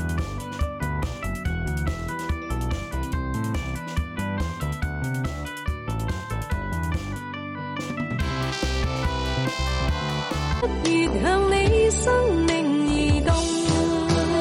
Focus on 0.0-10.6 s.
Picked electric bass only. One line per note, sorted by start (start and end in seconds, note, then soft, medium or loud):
0.00 0.20 E2 medium
0.19 0.37 G1 medium
0.81 0.99 D2 medium
1.03 1.12 B1 medium
1.23 1.32 F#1 loud
1.46 1.64 E1 medium
1.66 1.89 D2 medium
1.88 2.05 E1 medium
2.50 2.68 B1 medium
2.93 3.02 C2 medium
3.13 3.32 C2 loud
3.34 3.57 A2 medium
3.55 3.74 C2 medium
4.18 4.37 G2 medium
4.40 4.49 E2 medium
4.62 4.71 D2 medium
4.83 5.01 D2 loud
5.02 5.27 C3 medium
5.25 5.43 D2 medium
5.87 6.06 A1 medium
6.09 6.18 F#2 medium
6.30 6.40 A1 medium
6.52 6.70 G1 medium
6.72 6.96 E2 medium
6.95 7.13 G1 medium
8.20 8.30 C2 loud
8.30 8.49 C2 loud
8.63 8.81 C2 medium
8.84 9.02 C2 loud
9.04 9.32 C2 medium
9.37 9.46 C3 medium
9.58 9.76 C2 medium
9.80 9.88 C2 loud
9.88 9.98 D2 loud
10.01 10.19 D2 medium
10.34 10.51 D2 medium
10.53 10.62 D2 loud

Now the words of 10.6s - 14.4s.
越向你生命移动。